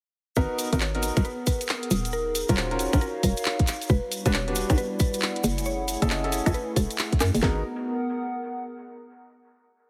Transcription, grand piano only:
0.37 0.67 B3 loud
0.37 0.67 D#4 medium
0.37 0.67 F#4 medium
0.37 0.67 A#4 loud
0.73 0.82 B3 loud
0.73 0.82 D#4 medium
0.73 0.82 F#4 medium
0.73 0.82 A#4 loud
0.95 1.13 B3 medium
0.95 1.13 D#4 medium
0.95 1.13 F#4 medium
0.95 1.13 A#4 medium
1.17 1.22 B3 medium
1.17 1.22 D#4 medium
1.17 1.22 F#4 medium
1.17 1.22 A#4 medium
2.49 2.68 C#4 medium
2.49 2.68 F4 medium
2.49 2.68 F#4 medium
2.49 2.68 A#4 loud
2.71 2.90 C#4 medium
2.71 2.90 F4 medium
2.71 2.90 F#4 medium
2.71 2.90 A#4 medium
2.93 3.03 C#4 medium
2.93 3.03 F4 medium
2.93 3.03 F#4 medium
2.93 3.03 A#4 medium
4.26 4.35 D4 loud
4.26 4.35 F#4 medium
4.26 4.35 G4 medium
4.26 4.35 B4 loud
4.48 4.66 D4 medium
4.48 4.66 F#4 medium
4.48 4.66 G4 medium
4.48 4.66 B4 medium
4.70 4.75 D4 medium
4.70 4.75 F#4 medium
4.70 4.75 G4 medium
4.70 4.75 B4 medium
6.02 6.21 C#4 medium
6.02 6.21 E4 medium
6.02 6.21 G#4 medium
6.02 6.21 A4 medium
6.24 6.43 C#4 medium
6.24 6.43 E4 medium
6.24 6.43 G#4 medium
6.24 6.43 A4 medium
6.46 6.56 C#4 medium
6.46 6.56 E4 medium
6.46 6.56 G#4 medium
6.46 6.56 A4 medium
7.42 7.60 B3 medium
7.42 7.60 D#4 medium
7.42 7.60 F#4 medium
7.42 7.60 A#4 medium

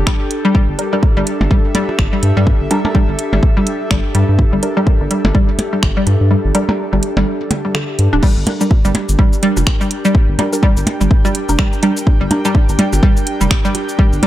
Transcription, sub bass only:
0.69 0.75 G1 loud
1.17 1.23 G1 medium
1.41 1.47 G1 loud
1.99 2.08 G1 medium
2.23 2.32 G2 medium
2.37 2.51 G2 medium
2.61 2.67 G1 loud
3.09 3.15 G1 loud
3.33 3.39 G1 loud
3.91 4.00 G1 medium
4.15 4.24 G2 medium
4.29 4.43 G2 medium
4.53 4.59 G1 loud
5.01 5.07 G1 medium
5.25 5.31 G1 loud
5.83 5.92 G1 medium
6.07 6.16 G2 medium
6.21 6.35 G2 medium
6.45 6.51 G1 loud
6.93 6.99 G1 medium
7.17 7.23 G1 loud
7.99 8.08 G2 medium
8.13 8.20 D1 loud
8.37 8.44 G1 loud
8.85 8.92 G1 loud
9.09 9.16 G1 loud
9.57 9.63 F1 medium
10.29 10.35 G1 loud
10.77 10.83 G1 loud
11.01 11.07 G1 loud
11.49 11.55 F1 medium
12.21 12.27 G1 loud
12.69 12.75 G1 loud
12.93 13.00 G1 loud
13.41 13.48 F1 medium
14.13 14.19 G1 loud

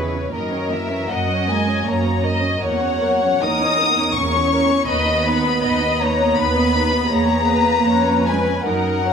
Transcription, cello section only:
0.00 0.34 C#3 soft
0.35 0.72 D#3 soft
0.72 1.11 E3 medium
1.12 1.50 F#3 medium
1.49 1.86 G#3 medium
1.86 2.23 A#3 medium
2.61 3.39 F#3 medium
3.42 4.17 D#4 medium
4.17 4.88 C#4 medium
4.89 6.02 B3 medium
6.03 6.39 A#3 medium
6.39 7.12 B3 medium
7.12 8.25 A#3 medium
8.27 8.66 G#3 medium
8.66 9.12 F#3 medium

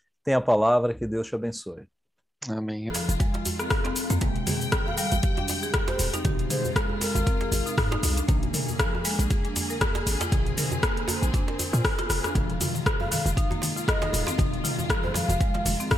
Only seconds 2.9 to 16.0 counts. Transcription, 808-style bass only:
3.09 3.16 F1 loud
4.10 4.18 F2 medium
4.22 4.37 G#1 loud
4.36 4.43 D#1 medium
5.12 5.20 G#1 medium
6.00 6.09 D#1 medium
6.25 6.40 G#1 loud
6.39 6.47 D#1 medium
7.15 7.23 G#1 medium
7.52 7.62 G#1 loud
7.78 7.96 G#2 medium
8.03 8.21 C2 medium
8.29 8.44 A#1 loud
8.42 8.50 G#1 medium
9.19 9.27 A#1 medium
10.07 10.16 G#1 medium
10.32 10.47 A#1 loud
10.46 10.54 G#1 loud
11.22 11.30 A#1 medium
11.73 11.81 A#2 medium
12.10 12.19 F1 loud
12.35 12.51 F1 loud
12.49 12.57 D#1 loud
13.26 13.33 F1 loud
14.13 14.23 D#1 medium
14.39 14.54 F1 loud
14.53 14.61 D#1 medium
15.29 15.37 F1 medium
15.66 15.75 F1 loud
15.91 15.97 F2 loud

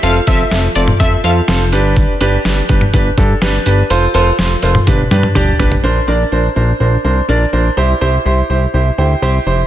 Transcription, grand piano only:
0.03 0.16 C4 loud
0.03 0.15 F4 loud
0.03 0.15 A4 loud
0.27 0.40 C4 loud
0.27 0.40 F4 loud
0.27 0.40 A4 loud
0.51 0.64 C4 medium
0.51 0.64 F4 medium
0.51 0.64 A4 medium
0.76 0.88 C4 medium
0.76 0.88 F4 medium
0.76 0.88 A4 medium
1.00 1.12 C4 medium
1.00 1.12 F4 medium
1.00 1.12 A4 loud
1.24 1.36 C4 medium
1.24 1.36 F4 medium
1.24 1.36 A4 medium
1.48 1.61 C4 loud
1.48 1.61 F4 loud
1.48 1.61 A4 loud
1.72 2.11 D4 medium
1.72 2.11 G4 medium
1.72 2.11 B4 loud
2.21 2.33 D4 loud
2.21 2.33 G4 loud
2.21 2.33 B4 loud
2.45 2.57 D4 medium
2.45 2.58 G4 medium
2.45 2.57 B4 loud
2.69 2.82 D4 medium
2.69 2.82 G4 medium
2.69 2.82 B4 loud
2.93 3.06 D4 medium
2.93 3.06 G4 medium
2.93 3.06 B4 medium
3.18 3.30 D4 medium
3.18 3.30 G4 medium
3.18 3.30 A4 loud
3.42 3.54 D4 loud
3.42 3.54 G4 loud
3.42 3.54 B4 loud
3.66 3.78 D4 medium
3.66 3.78 G4 medium
3.66 3.79 B4 loud
3.90 4.03 F4 loud
3.90 4.03 A4 medium
3.90 4.03 C5 loud
4.14 4.27 F4 loud
4.14 4.27 A4 loud
4.14 4.27 C5 loud
4.39 4.51 F4 medium
4.39 4.51 A4 medium
4.39 4.51 C5 loud
4.63 4.75 F4 medium
4.63 4.75 A4 medium
4.63 4.75 C5 medium
4.87 4.99 D4 medium
4.87 4.99 G4 medium
4.87 4.99 B4 medium
5.11 5.24 D4 medium
5.11 5.24 G4 medium
5.11 5.24 B4 medium
5.35 5.48 D4 loud
5.35 5.48 G4 loud
5.35 5.48 D5 loud
5.59 5.72 D4 medium
5.59 5.72 G4 medium
5.59 5.72 B4 loud
5.84 5.96 D4 loud
5.84 5.96 A#4 medium
5.84 5.96 C5 loud
6.08 6.20 D4 loud
6.08 6.20 A#4 medium
6.08 6.20 D5 loud
6.32 6.44 D4 medium
6.32 6.45 A#4 medium
6.32 6.45 C5 medium
6.56 6.69 D4 medium
6.56 6.69 A#4 medium
6.56 6.69 C5 medium
6.80 6.93 D4 medium
6.80 6.93 A#4 medium
6.80 6.93 C5 medium
7.04 7.17 D4 medium
7.04 7.17 A#4 medium
7.04 7.17 C5 medium
7.29 7.41 D4 loud
7.29 7.41 A#4 medium
7.29 7.41 D5 loud
7.53 7.65 D4 medium
7.53 7.65 A#4 medium
7.53 7.65 C5 medium
7.77 7.90 E4 medium
7.77 7.90 G4 medium
7.77 7.90 C5 loud
8.01 8.14 E4 loud
8.01 8.14 G4 medium
8.01 8.14 C5 loud
8.26 8.38 E4 medium
8.26 8.38 G4 medium
8.26 8.38 C5 medium
8.50 8.62 E4 medium
8.50 8.62 G4 medium
8.50 8.62 C5 medium
8.74 8.86 E4 medium
8.74 8.86 G4 medium
8.74 8.86 C5 medium
8.98 9.11 E4 medium
8.98 9.11 G4 medium
8.98 9.11 C5 medium
8.98 9.21 G5 medium
9.22 9.35 E4 loud
9.22 9.35 G4 medium
9.22 9.35 C5 loud
9.22 9.66 E5 medium
9.47 9.59 E4 medium
9.47 9.59 G4 medium
9.47 9.59 C5 medium

